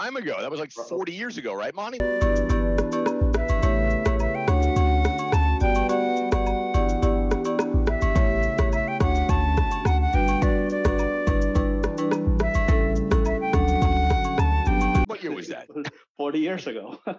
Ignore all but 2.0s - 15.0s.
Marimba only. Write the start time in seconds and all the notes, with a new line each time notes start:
Already playing: B3 F#4 G4 D5
2.21 B3 E4 G4 D5
2.49 B3 E4 G4 D5
2.92 B3 E4 G4 D5
3.62 A3 E4 G4 C#5
4.06 A3 E4 G4 C#5
4.47 A3 D4 F#4 C#5
5.60 B3 F#4 G4 D5
5.89 B3 F#4 G4 D5
6.32 B3 F#4 G4 D5
6.74 B3 E4 G4 D5
7.02 B3 E4 G4 D5
7.45 B3 E4 G4 D5
8.15 A3 E4 G4 C#5
8.58 A3 E4 G4 C#5
9.00 A3 D4 F#4 C#5
10.13 G3 D4 F#4 B4
10.41 G3 D4 F#4 B4
10.85 G3 D4 F#4 B4
11.27 G3 D4 E4 B4
11.55 G3 D4 E4 B4
11.98 G3 D4 E4 B4
12.68 G3 C#4 E4 A4
13.11 G3 C#4 E4 A4
13.53 F#3 C#4 D4 A4
14.66 F#3 B3 D4 G4
14.94 B3 D4 F#4 G4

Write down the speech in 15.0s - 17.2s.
What year was that? 40 years ago.